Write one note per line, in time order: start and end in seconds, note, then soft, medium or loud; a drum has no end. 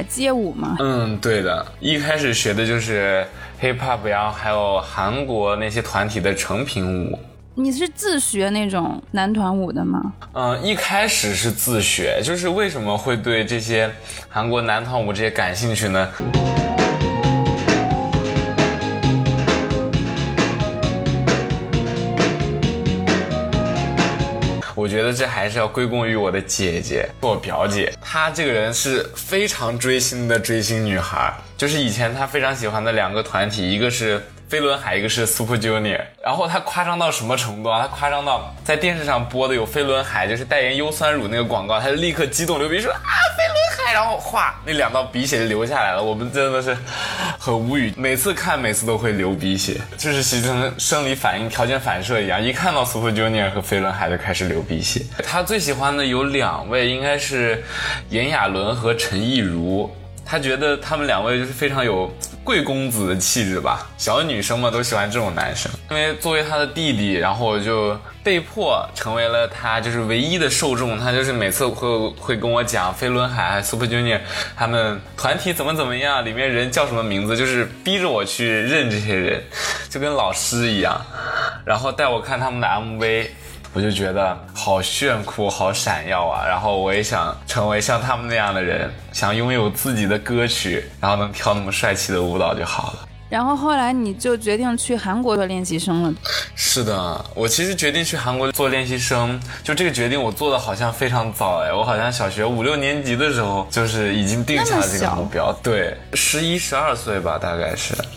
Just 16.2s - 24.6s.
16.20 16.32 B1 loud
16.20 16.33 F3 medium
16.20 16.31 A#3 medium
16.20 16.30 C#4 medium
16.20 16.31 A#4 medium
16.27 16.34 G#4 medium
16.27 16.35 G#5 loud
16.33 16.51 C2 medium
16.33 19.90 D#3 medium
16.33 18.12 F#3 medium
16.33 16.48 C4 medium
16.33 19.90 C4 medium
16.33 16.47 D#4 medium
16.33 18.11 F#4 medium
16.33 16.48 F#4 medium
16.33 17.88 A#4 loud
16.33 16.48 C5 loud
16.33 16.67 F5 medium
16.33 17.88 A#5 loud
16.33 kick loud
16.33 closed hi-hat medium
16.33 muted conga soft
16.33 low conga medium
16.45 snare soft
16.45 closed hi-hat medium
16.45 muted conga soft
16.56 16.82 D#2 medium
16.56 16.70 C4 medium
16.56 16.70 D#4 medium
16.56 16.71 F#4 medium
16.56 16.71 D#5 medium
16.56 kick medium
16.56 snare soft
16.56 closed hi-hat medium
16.68 16.80 F#5 medium
16.68 high conga medium
16.78 16.93 C4 loud
16.78 16.88 D#4 medium
16.78 16.93 D#4 medium
16.78 16.93 F#4 medium
16.78 16.89 F#4 medium
16.78 16.93 C5 loud
16.78 16.89 C5 medium
16.78 16.89 D#5 loud
16.78 finger snap medium
16.78 snare loud
16.78 closed hi-hat loud
16.82 17.12 A#5 loud
16.91 low conga medium
17.01 17.10 F#2 medium
17.01 17.16 C4 medium
17.01 17.16 D#4 medium
17.01 17.16 F#4 medium
17.01 17.16 C5 medium
17.01 kick medium
17.01 closed hi-hat medium
17.01 high conga medium
17.12 17.21 A#2 medium
17.12 high conga medium
17.16 17.62 G#5 loud
17.23 17.40 C3 loud
17.23 17.38 C4 medium
17.23 17.38 D#4 medium
17.23 17.38 F#4 medium
17.23 17.38 C5 medium
17.23 kick medium
17.23 closed hi-hat medium
17.23 high conga medium
17.45 17.63 F#1 loud
17.45 17.60 C4 medium
17.45 17.60 D#4 medium
17.45 17.60 F#4 medium
17.45 17.60 C5 medium
17.45 kick medium
17.45 closed hi-hat medium
17.45 high conga medium
17.56 snare soft
17.56 closed hi-hat medium
17.65 17.85 A#1 loud
17.65 17.83 C4 loud
17.65 17.78 D#4 medium
17.65 17.83 D#4 medium
17.65 17.78 F#4 medium
17.65 17.70 F5 medium
17.65 finger snap loud
17.65 snare loud
17.65 closed hi-hat medium
17.69 17.83 F#4 medium
17.69 17.83 G#4 loud
17.69 17.78 C5 loud
17.69 17.79 D#5 medium
17.69 muted conga soft
17.69 high conga medium
17.73 17.79 F#5 medium
17.87 18.08 G1 medium
17.87 18.04 C4 medium
17.87 18.04 D#4 medium
17.87 18.05 F#4 medium
17.87 18.05 C5 medium
17.87 17.93 G5 medium
17.87 kick medium
17.87 open hi-hat soft
17.92 19.69 G#5 medium
17.92 low conga medium
18.12 18.30 G#1 loud
18.12 19.91 G#3 medium
18.12 18.27 C4 medium
18.12 18.27 D#4 medium
18.12 19.91 G#4 medium
18.12 18.27 G#4 medium
18.12 19.68 G#4 loud
18.12 18.27 C5 loud
18.12 19.68 G#5 loud
18.12 kick loud
18.12 closed hi-hat medium
18.12 muted conga soft
18.12 low conga medium
18.24 snare soft
18.24 closed hi-hat medium
18.35 18.60 G#1 medium
18.35 18.49 C4 medium
18.35 18.49 D#4 medium
18.35 18.50 G#4 medium
18.35 18.50 C5 medium
18.35 kick medium
18.35 snare soft
18.35 closed hi-hat medium
18.48 high conga medium
18.57 18.76 D#2 medium
18.57 18.72 C4 loud
18.57 18.72 D#4 loud
18.57 18.68 D#4 medium
18.57 18.72 G#4 loud
18.57 18.68 G#4 medium
18.57 18.68 C5 medium
18.57 18.72 D#5 loud
18.57 18.69 D#5 medium
18.57 finger snap medium
18.57 snare loud
18.57 closed hi-hat loud
18.70 muted conga soft
18.70 low conga medium
18.81 18.98 G#2 medium
18.81 18.96 C4 medium
18.81 18.96 D#4 medium
18.81 18.96 G#4 medium
18.81 18.96 A#4 loud
18.81 closed hi-hat medium
18.81 high conga medium
18.91 high conga medium
19.03 19.20 C3 medium
19.03 19.17 C4 medium
19.03 19.17 D#4 medium
19.03 19.18 G#4 medium
19.03 19.18 A#4 loud
19.03 kick medium
19.03 closed hi-hat loud
19.03 high conga medium
19.25 19.43 C2 medium
19.25 19.40 C4 medium
19.25 19.40 D#4 medium
19.25 19.40 G#4 medium
19.25 19.40 C5 medium
19.25 kick medium
19.25 closed hi-hat medium
19.25 high conga medium
19.36 snare soft
19.47 19.57 D#2 medium
19.47 19.62 C4 loud
19.47 19.62 D#4 loud
19.47 19.58 D#4 medium
19.47 19.62 G#4 loud
19.47 19.58 G#4 loud
19.47 19.62 C5 loud
19.47 19.58 C5 loud
19.47 19.58 D#5 loud
19.47 finger snap loud
19.47 snare loud
19.47 closed hi-hat medium
19.47 muted conga soft
19.47 high conga medium
19.59 muted conga soft
19.70 19.79 G#1 medium
19.70 19.85 C4 medium
19.70 19.85 D#4 medium
19.70 19.85 G#4 medium
19.70 19.85 C5 loud
19.70 kick medium
19.70 closed hi-hat medium
19.70 low conga medium
19.83 19.91 A1 medium
19.93 20.11 A#1 medium
19.93 20.83 F3 medium
19.93 20.24 F3 medium
19.93 20.82 A#3 medium
19.93 20.24 A#3 soft
19.93 21.72 C#4 medium
19.93 20.24 C#4 medium
19.93 20.83 F4 medium
19.93 20.81 G#4 medium
19.93 20.81 G#5 medium
19.93 kick loud
19.93 closed hi-hat medium
19.93 muted conga soft
19.93 low conga medium
20.04 snare soft
20.04 muted conga soft
20.16 20.33 C#2 medium
20.16 snare soft
20.16 closed hi-hat medium
20.27 high conga medium
20.37 20.64 A#1 medium
20.37 20.47 C#4 medium
20.37 20.48 F4 medium
20.37 20.48 A#4 medium
20.37 20.49 C#5 medium
20.37 finger snap medium
20.37 snare loud
20.37 closed hi-hat loud
20.51 low conga medium
20.60 20.75 D#5 loud
20.60 kick medium
20.60 closed hi-hat medium
20.72 20.81 G#1 medium
20.72 high conga medium
20.76 20.83 D#5 medium
20.82 21.00 A#1 medium
20.82 21.72 F#3 medium
20.82 21.47 F#3 medium
20.82 21.47 A#3 soft
20.82 22.61 A#3 medium
20.82 21.47 C#4 medium
20.82 21.72 F#4 medium
20.82 21.30 C#5 loud
20.82 21.72 F#5 medium
20.82 kick medium
20.82 closed hi-hat medium
20.82 muted conga soft
20.82 high conga medium
21.06 21.40 C2 medium
21.06 kick medium
21.06 closed hi-hat medium
21.06 high conga medium
21.27 21.37 C#4 medium
21.27 21.37 F#4 medium
21.27 21.38 A#4 medium
21.27 21.38 C#5 medium
21.27 finger snap loud
21.27 snare loud
21.27 closed hi-hat medium
21.27 muted conga soft
21.27 high conga medium
21.33 21.74 A#4 medium
21.50 21.67 A1 medium
21.50 kick medium
21.50 closed hi-hat medium
21.50 low conga medium
21.72 21.90 A#1 medium
21.72 22.62 D3 medium
21.72 22.37 F3 medium
21.72 22.62 F3 medium
21.72 22.37 A#3 soft
21.72 22.37 D4 medium
21.72 22.61 F4 medium
21.72 22.62 F4 medium
21.72 22.16 A#4 medium
21.72 22.61 F5 medium
21.72 kick loud
21.72 closed hi-hat medium
21.72 low conga medium
21.85 snare soft
21.85 muted conga soft
21.96 22.30 A#1 medium
21.96 closed hi-hat medium
22.08 high conga medium
22.17 22.27 D4 medium
22.17 22.27 F4 medium
22.17 22.28 A#4 medium
22.17 22.28 D5 medium
22.17 finger snap medium
22.17 snare loud
22.17 closed hi-hat loud
22.29 low conga medium
22.40 22.57 D2 medium
22.40 22.57 G#4 medium
22.40 kick medium
22.40 closed hi-hat medium
22.51 22.62 A4 medium
22.51 high conga medium
22.61 22.80 D#2 loud
22.61 23.51 D#3 medium
22.61 23.26 F#3 medium
22.61 23.52 F#3 medium
22.61 23.26 A#3 medium
22.61 23.52 A#3 medium
22.61 23.27 D#4 medium
22.61 23.51 F#4 medium
22.61 23.52 F#4 medium
22.61 23.05 A#4 medium
22.61 23.51 F#5 medium
22.61 kick medium
22.61 closed hi-hat medium
22.61 muted conga soft
22.61 high conga medium
22.85 23.20 F#2 medium
22.85 kick medium
22.85 closed hi-hat medium
22.85 high conga medium
23.07 23.17 D#4 medium
23.07 23.17 F#4 medium
23.07 23.17 A#4 medium
23.07 23.29 C#5 loud
23.07 23.18 D#5 medium
23.07 finger snap loud
23.07 snare loud
23.07 closed hi-hat medium
23.07 high conga medium
23.18 muted conga soft
23.30 23.47 D#2 medium
23.30 23.53 D#5 loud
23.30 closed hi-hat medium
23.30 low conga medium
23.52 23.70 A#1 medium
23.52 24.17 F3 medium
23.52 24.42 F3 medium
23.52 24.17 A#3 soft
23.52 24.61 A#3 medium
23.52 24.61 C#4 medium
23.52 24.17 C#4 medium
23.52 24.42 F4 medium
23.52 24.41 G#4 medium
23.52 23.76 D#5 loud
23.52 24.40 G#5 medium
23.52 kick loud
23.52 closed hi-hat medium
23.52 muted conga soft
23.52 low conga medium
23.63 snare soft
23.63 muted conga soft
23.75 23.98 C#2 medium
23.75 24.22 F5 loud
23.75 snare soft
23.75 closed hi-hat medium
23.86 high conga medium
23.97 24.23 A#1 loud
23.97 24.07 C#4 medium
23.97 24.07 F4 medium
23.97 24.08 A#4 medium
23.97 24.08 C#5 medium
23.97 finger snap medium
23.97 snare loud
23.97 closed hi-hat loud
24.09 muted conga soft
24.09 low conga medium
24.19 24.61 C#5 loud
24.19 kick medium
24.19 closed hi-hat medium
24.30 24.40 G#1 medium
24.30 high conga medium
24.42 24.60 A#1 loud
24.42 24.61 F#3 medium
24.42 24.61 A#3 medium
24.42 24.61 C#4 medium
24.42 24.61 F#4 medium
24.42 24.61 A#4 medium
24.42 24.61 A#5 medium
24.42 kick medium
24.42 closed hi-hat medium
24.42 high conga medium
24.54 muted conga soft